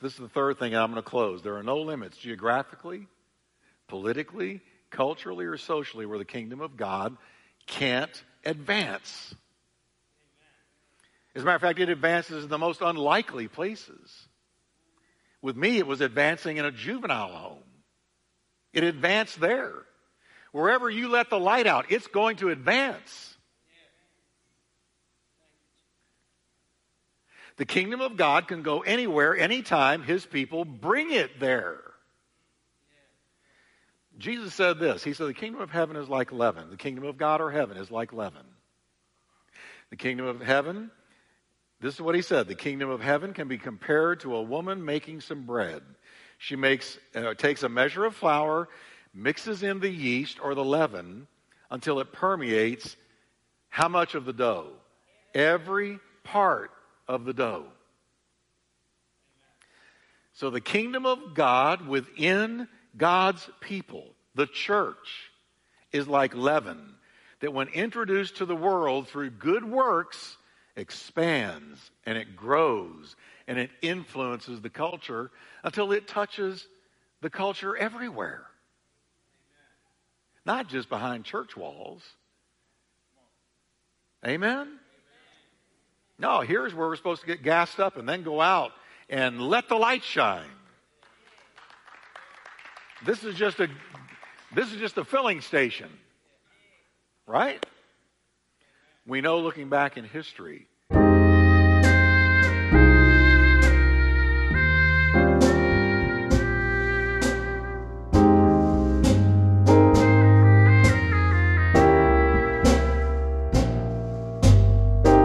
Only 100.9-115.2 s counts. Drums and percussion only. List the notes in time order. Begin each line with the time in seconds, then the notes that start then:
100.93 brush sweep
101.82 snare, hi-hat pedal
102.42 snare
102.72 brush sweep
103.62 snare, hi-hat pedal
104.50 brush sweep
105.40 snare, hi-hat pedal
106.30 brush sweep, snare
107.21 snare, hi-hat pedal
108.13 brush sweep, snare
109.03 snare, hi-hat pedal
109.66 snare
109.94 brush sweep, snare
110.84 snare, hi-hat pedal
111.75 brush sweep, snare
112.64 snare, hi-hat pedal
113.53 brush sweep, snare
114.42 snare, hi-hat pedal
115.04 snare